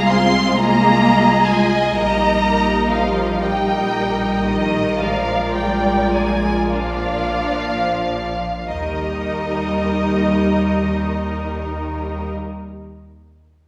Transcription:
0.00 1.95 C2 medium
0.00 1.96 G#3 loud
0.00 1.92 F4 medium
0.00 0.54 G#4 medium
0.00 0.53 F5 medium
0.08 0.55 C4 loud
0.08 0.55 C6 loud
0.54 1.48 A#3 loud
0.54 1.93 G#4 loud
0.54 3.40 D#5 medium
0.54 1.49 A#5 loud
1.48 1.94 G#3 medium
1.48 1.95 G#5 loud
1.95 8.35 A#1 loud
1.95 4.99 G3 medium
1.95 2.89 A#3 medium
1.95 3.39 D#4 medium
1.95 3.38 A#4 medium
1.95 2.91 A#5 loud
2.91 3.41 F3 medium
2.91 3.40 F5 medium
3.40 4.44 G3 medium
3.40 4.95 D#4 medium
3.40 6.67 A#4 medium
3.40 4.96 D#5 medium
3.40 4.45 G5 loud
4.44 4.97 D#3 medium
4.44 4.99 D#5 loud
4.99 5.54 F3 medium
4.99 6.68 G#3 medium
4.99 6.71 F4 medium
4.99 6.70 D5 medium
4.99 5.55 F5 loud
5.55 6.11 G3 medium
5.55 6.11 G5 medium
6.12 6.71 G#3 medium
6.12 6.71 G#5 loud
6.71 8.68 F3 medium
6.71 8.39 A#3 medium
6.71 8.39 D4 medium
6.71 8.39 F4 medium
6.71 8.36 D5 medium
6.71 8.68 F5 loud
8.67 12.30 D#2 medium
8.67 12.30 D#3 medium
8.67 12.29 G3 medium
8.67 12.29 D#4 medium
8.67 12.29 A#4 medium
8.67 12.31 D#5 loud

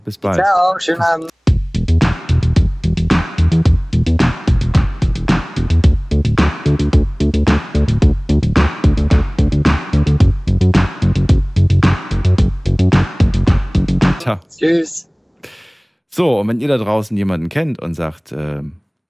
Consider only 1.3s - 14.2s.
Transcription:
1.47 1.57 E1 loud
1.47 kick loud
1.47 closed hi-hat medium
1.75 1.84 E1 medium
1.75 closed hi-hat medium
1.88 1.98 E2 medium
1.88 closed hi-hat medium
2.02 2.12 E1 loud
2.02 snare loud
2.02 closed hi-hat medium
2.29 2.39 E1 medium
2.29 closed hi-hat medium
2.43 2.53 E1 medium
2.43 closed hi-hat medium
2.56 2.66 E1 loud
2.56 kick loud
2.56 closed hi-hat medium
2.84 2.94 E1 medium
2.84 closed hi-hat medium
2.97 3.07 E1 medium
2.97 closed hi-hat medium
3.11 3.21 E1 loud
3.11 snare loud
3.11 closed hi-hat medium
3.38 3.48 E1 medium
3.38 closed hi-hat medium
3.52 3.62 E2 medium
3.52 closed hi-hat medium
3.66 3.75 E1 loud
3.66 kick loud
3.66 closed hi-hat medium
3.93 4.03 E1 medium
3.93 closed hi-hat medium
4.06 4.16 E2 medium
4.06 closed hi-hat medium
4.20 4.30 E1 loud
4.20 snare loud
4.20 closed hi-hat medium
4.47 4.57 E1 medium
4.47 kick loud
4.47 closed hi-hat medium
4.61 4.71 E1 medium
4.61 closed hi-hat medium
4.75 4.84 E1 loud
4.75 kick loud
4.75 snare medium
4.75 closed hi-hat medium
5.02 5.12 E1 medium
5.02 kick medium
5.02 closed hi-hat medium
5.15 5.25 E1 medium
5.15 closed hi-hat medium
5.29 5.39 E1 loud
5.29 snare loud
5.29 closed hi-hat medium
5.56 5.66 E1 medium
5.56 closed hi-hat medium
5.70 5.80 E2 medium
5.70 closed hi-hat medium
5.84 5.94 D2 loud
5.84 kick loud
5.84 closed hi-hat medium
6.11 6.21 D2 medium
6.11 closed hi-hat medium
6.25 6.34 D1 medium
6.25 closed hi-hat medium
6.38 6.48 D2 loud
6.38 snare loud
6.38 closed hi-hat medium
6.66 6.75 D2 medium
6.66 closed hi-hat medium
6.79 6.89 D2 medium
6.79 closed hi-hat medium
6.93 7.03 D2 loud
6.93 kick loud
6.93 closed hi-hat medium
7.20 7.30 D2 medium
7.20 closed hi-hat medium
7.34 7.44 D2 medium
7.34 closed hi-hat medium
7.47 7.57 D2 loud
7.47 snare loud
7.47 closed hi-hat medium
7.75 7.84 D2 medium
7.75 closed hi-hat medium
7.88 7.98 D1 medium
7.88 closed hi-hat medium
8.02 8.12 D2 loud
8.02 kick loud
8.02 closed hi-hat medium
8.29 8.39 D2 medium
8.29 closed hi-hat medium
8.43 8.53 D1 medium
8.43 closed hi-hat medium
8.56 8.66 D2 loud
8.56 snare loud
8.56 closed hi-hat medium
8.84 8.94 D2 medium
8.84 kick loud
8.84 closed hi-hat medium
8.97 9.07 D2 medium
8.97 closed hi-hat medium
9.11 9.21 D2 loud
9.11 kick loud
9.11 snare medium
9.11 closed hi-hat medium
9.38 9.48 D2 medium
9.38 kick medium
9.38 closed hi-hat medium
9.52 9.62 D2 medium
9.52 closed hi-hat medium
9.65 9.75 D1 loud
9.65 snare loud
9.65 closed hi-hat medium
9.93 10.03 D2 medium
9.93 closed hi-hat medium
10.06 10.16 D2 medium
10.06 closed hi-hat medium
10.20 10.30 F#1 loud
10.20 kick loud
10.20 closed hi-hat medium
10.47 10.57 F#1 medium
10.47 closed hi-hat medium
10.61 10.71 F#2 medium
10.61 closed hi-hat medium
10.75 10.85 F#1 loud
10.75 snare loud
10.75 closed hi-hat medium
11.02 11.12 F#1 medium
11.02 closed hi-hat medium
11.16 11.25 F#1 medium
11.16 closed hi-hat medium
11.29 11.39 F#1 loud
11.29 kick loud
11.29 closed hi-hat medium
11.56 11.66 F#1 medium
11.56 closed hi-hat medium
11.70 11.80 F#1 medium
11.70 closed hi-hat medium
11.84 11.93 F#1 loud
11.84 snare loud
11.84 closed hi-hat medium
12.11 12.21 F#1 medium
12.11 closed hi-hat medium
12.25 12.34 F#2 medium
12.25 closed hi-hat medium
12.38 12.48 F#1 loud
12.38 kick loud
12.38 closed hi-hat medium
12.65 12.75 F#1 medium
12.65 closed hi-hat medium
12.79 12.89 F#2 medium
12.79 closed hi-hat medium
12.93 13.03 F#1 loud
12.93 snare loud
12.93 closed hi-hat medium
13.20 13.30 F#1 medium
13.20 kick loud
13.20 closed hi-hat medium
13.34 13.44 F#1 medium
13.34 closed hi-hat medium
13.48 13.57 F#1 loud
13.48 kick loud
13.48 snare medium
13.48 closed hi-hat medium
13.75 13.85 F#1 medium
13.75 kick medium
13.75 closed hi-hat medium
13.88 13.98 F#1 medium
13.88 closed hi-hat medium
14.02 14.12 F#1 loud
14.02 snare loud
14.02 closed hi-hat medium

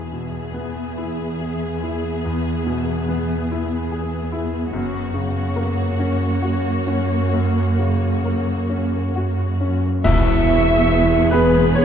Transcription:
0.00 0.51 E1 soft
0.00 2.20 E2 soft
0.00 4.69 E2 soft
0.00 5.94 B3 soft
0.00 4.68 G#4 soft
0.00 4.68 E5 soft
0.12 0.80 B2 soft
0.54 1.22 B3 soft
0.98 1.65 E4 soft
1.40 2.07 G#4 soft
1.83 2.50 E4 soft
2.25 4.69 E2 soft
2.67 3.33 B2 soft
3.09 3.75 B3 soft
3.51 4.16 E4 soft
3.92 4.57 G#4 soft
4.32 4.73 E4 soft
4.72 5.52 F#1 soft
4.72 9.81 F#2 medium
4.72 7.29 F#2 soft
4.72 9.80 F#4 medium
4.72 9.84 C#5 soft
5.14 5.82 C#3 soft
5.56 6.25 A#3 soft
5.98 9.84 A#3 soft
5.98 6.69 C#4 soft
6.42 7.14 F#4 soft
6.87 7.61 C#4 soft
7.34 10.01 F#2 soft
7.79 8.52 C#3 soft
8.25 8.98 A#3 soft
8.70 9.42 C#4 soft
9.16 9.88 F#4 soft
9.61 10.04 C#4 soft
10.04 11.84 E1 medium
10.04 11.84 E2 medium
10.04 11.84 B3 medium
10.04 11.28 E4 medium
10.04 11.84 G#4 medium
10.04 11.28 E5 medium
10.04 11.28 C#6 medium
10.04 concert bass drum medium
10.04 crash medium
11.31 11.84 B3 soft
11.31 11.75 B3 medium
11.31 11.84 G#4 medium
11.31 11.71 B4 medium
11.31 11.77 B4 medium
11.31 11.75 B4 medium
11.31 11.84 B5 medium
11.75 11.84 C#4 medium
11.75 11.84 C#5 medium

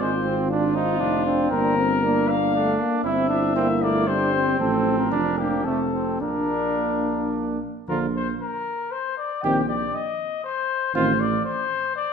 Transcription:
0.01 1.02 G#1 medium
0.01 0.12 G#3 soft
0.01 0.52 C4 soft
0.01 1.01 F4 soft
0.01 0.35 C5 medium
0.25 0.50 C4 medium
0.49 0.76 D4 medium
0.49 0.77 D4 medium
0.49 1.49 F4 medium
0.75 1.50 C4 medium
0.75 1.02 D#4 medium
1.00 1.51 F1 soft
1.00 1.25 D4 medium
1.00 1.27 D#4 soft
1.25 1.75 C4 medium
1.25 1.51 D4 medium
1.51 2.75 G1 medium
1.51 1.84 A#3 medium
1.51 1.78 D4 medium
1.51 2.30 A#4 medium
1.77 2.05 C4 medium
2.02 2.51 A#3 medium
2.02 2.37 A#3 medium
2.02 2.27 D4 medium
2.29 3.05 D4 medium
2.29 2.79 F5 medium
2.55 2.81 A3 medium
2.55 3.04 D4 medium
2.80 3.04 A#3 medium
3.03 4.56 G1 medium
3.03 3.57 C4 medium
3.03 3.32 C4 soft
3.03 3.28 E4 medium
3.03 3.84 E5 medium
3.29 3.55 D4 medium
3.29 4.10 E4 medium
3.56 3.84 A#3 medium
3.56 3.68 C4 medium
3.82 4.07 A3 medium
3.82 4.08 A#3 medium
3.82 4.09 D5 medium
4.07 4.59 G3 soft
4.07 5.10 C4 medium
4.07 4.36 D4 medium
4.07 4.59 C5 medium
4.35 4.59 C4 medium
4.59 5.13 A1 medium
4.59 5.10 F3 soft
4.59 5.11 C4 soft
4.59 4.98 A4 medium
4.99 5.39 A#4 medium
5.11 5.64 F1 medium
5.11 5.66 F3 soft
5.11 5.23 D4 soft
5.11 5.38 D4 medium
5.38 5.65 A#3 soft
5.38 5.66 D4 soft
5.38 5.66 G4 medium
5.64 6.20 F1 soft
5.64 5.78 A3 soft
5.64 6.20 C4 soft
5.64 6.23 C4 soft
5.64 6.20 A4 medium
5.93 6.20 C4 soft
6.21 7.59 A#1 soft
6.21 7.59 A#3 soft
6.21 7.59 D4 soft
6.21 7.62 D4 soft
6.21 7.32 A#4 medium
7.88 8.33 A#1 medium
7.88 8.07 D3 soft
7.88 8.07 F3 soft
7.88 8.07 F4 soft
7.88 8.00 A#4 medium
8.16 8.27 C5 medium
8.42 8.93 A#4 medium
8.91 9.17 C5 medium
9.17 9.44 D5 medium
9.43 9.86 A#1 medium
9.43 9.62 D#3 soft
9.43 9.62 C4 soft
9.43 9.62 G4 soft
9.43 9.68 G5 medium
9.68 9.96 D5 medium
9.94 10.44 D#5 medium
10.45 10.94 C5 medium
10.95 11.37 A1 medium
10.95 11.12 D#3 soft
10.95 11.12 C4 soft
10.95 11.13 F4 medium
10.95 11.22 C5 medium
11.20 11.44 D5 medium
11.44 11.94 C5 medium
11.95 12.13 D5 medium

